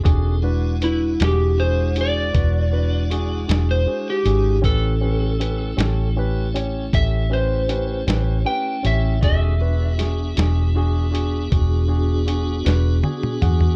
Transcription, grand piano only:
X:1
M:12/8
L:1/8
Q:3/8=52
K:Edor
V:1 name="Grand piano"
[DF^G] [DFB] [DFB] [DFG] [DFG] [DFG] [DFB] [DFB] [DFG] [DFG] [DFG] [DFG] | [CGB] [CGB] [CGB] [CGA] [CGB] [CGc] [CGA] [CGB] [CGB] [CGB] [CGB] [CGc] | [DF^G] [DFB] [DFG] [DFG] [DFG] [DFG] [DFG] [DFG] [DFG] [DFB] [DFG^g] [DFGf] |]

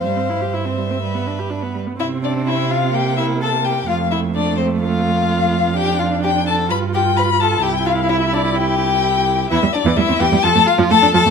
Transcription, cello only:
X:1
M:4/4
L:1/16
Q:1/4=128
K:C
V:1 name="Cello" clef=bass
G,,12- G,,2 z2 | C,16 | F,,16- | F,,8 G,,8 |
C,,16 | E,, E,, z E,, E,, E,, E,, E,, F,, F,, z F,, F,, F,, F,, F,, |]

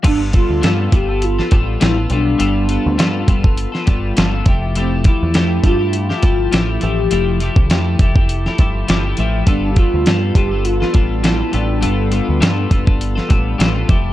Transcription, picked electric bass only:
X:1
M:4/4
L:1/16
Q:"Swing 16ths" 1/4=102
K:Gmix
V:1 name="Picked electric bass" clef=bass
G,,,3 D,, G,,2 G,,,4 A,,,2 A,,,2 B,,,2 | G,,,3 D,, G,,2 G,,,3 z G,,,2 G,,,2 F,,,2- | F,,,3 E,, F,,2 G,,4 G,,,2 A,,,2 A,,,2 | F,,,3 C,, F,,2 F,,,4 G,,,2 G,,,2 A,,,2 |
G,,,3 D,, G,,2 G,,,4 A,,,4 A,,,2 | G,,,3 D,, G,,2 G,,,4 A,,,2 A,,,2 F,,,2 |]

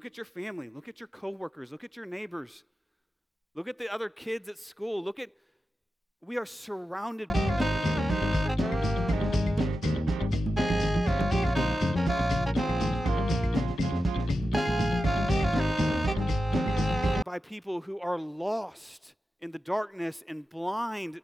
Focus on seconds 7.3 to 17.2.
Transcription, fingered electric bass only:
X:1
M:4/4
L:1/16
Q:1/4=121
K:Ab
V:1 name="Fingered electric bass" clef=bass
A,,,4 E,, E,, z A,,,4 A,,,3 G,,,2 | A,,,4 E,, E,, z A,,,4 A,,,3 G,,,2 | B,,,4 F,, F,, z B,,,4 B,,,3 A,,,2 | B,,,4 F,, F,, z B,,,4 B,,,3 A,,,2 |
A,,,4 E,, E,, z A,,,4 A,,,3 G,,,2 |]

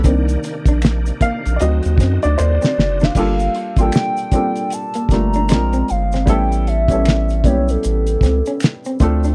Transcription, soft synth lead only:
X:1
M:4/4
L:1/16
Q:"Swing 16ths" 1/4=77
K:Gm
V:1 name="Soft synth lead"
z12 d3 f- | f3 g4- g a2 b4 f2 | g2 =e4 ^c A6- A z2 |]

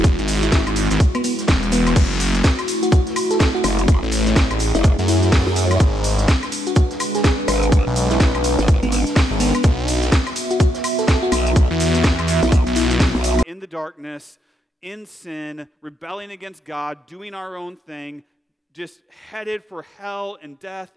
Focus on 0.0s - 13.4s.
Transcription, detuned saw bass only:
X:1
M:4/4
L:1/16
Q:"Swing 16ths" 1/4=125
K:F#m
V:1 name="Detuned saw bass" clef=bass
E,,, G,,,4 G,,,2 G,,, z4 E,,,4 | F,,,4 z12 | z A,,,4 A,,,2 z2 F,,4 z3 | G,,,4 z12 |
z B,,,4 B,,,2 z6 G,,,2 z | B,,,4 z12 | z E,,4 E,,2 z2 B,,,4 z3 |]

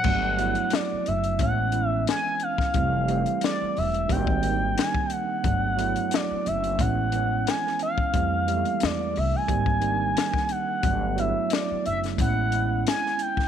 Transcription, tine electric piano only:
X:1
M:4/4
L:1/8
Q:"Swing 16ths" 1/4=89
K:Ador
V:1 name="Tine electric piano"
[F,A,B,D] [F,A,B,E]3 [E,^G,B,^C] [E,G,B,E]2 z | [E,G,A,C] [E,G,A,C]3 [_E,G,_B,C] [E,G,B,D_E]2 z | [F,A,B,D] [F,A,B,E]3 [E,^G,B,^C] [E,G,B,C]2 z | [E,G,A,C] [E,G,_A,=A,B,]3 [_E,G,_B,C] [E,G,B,CD]2 z |
[F,A,B,D] [F,A,B,E]3 [^G,B,^CE] [G,B,CE]2 z |]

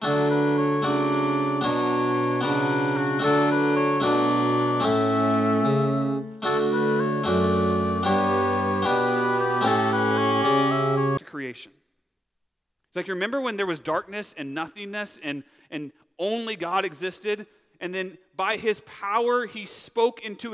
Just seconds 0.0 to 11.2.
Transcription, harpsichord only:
X:1
M:6/8
L:1/8
Q:3/8=75
K:D
V:1 name="Harpsichord"
[A,DF]3 [A,Fd]3 | [B,DF]3 [B,Fd]3 | [A,DF]3 [A,DF]3 | [A,CE]6 |
[A,DF]3 [A,DF]3 | [B,DG]3 [B,DG]3 | [A,CG]6 |]
V:2 name="Harpsichord" clef=bass
D,3 z3 | B,,3 B,,3 | D,3 B,,3 | A,,3 C,2 z |
D,3 F,,3 | G,,3 B,,3 | A,,3 C,3 |]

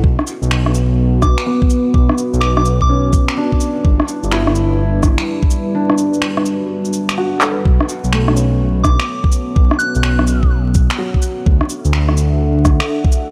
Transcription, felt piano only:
X:1
M:4/4
L:1/16
Q:"Swing 16ths" 1/4=126
K:Bm
V:1 name="Felt piano"
z12 B,4- | B,3 z4 z C4 D4- | D2 z2 E6- E z4 z | D6- D z4 z F A B2- |
B4 A, C6- C z4 | z12 F,4- | F,2 z12 z2 |]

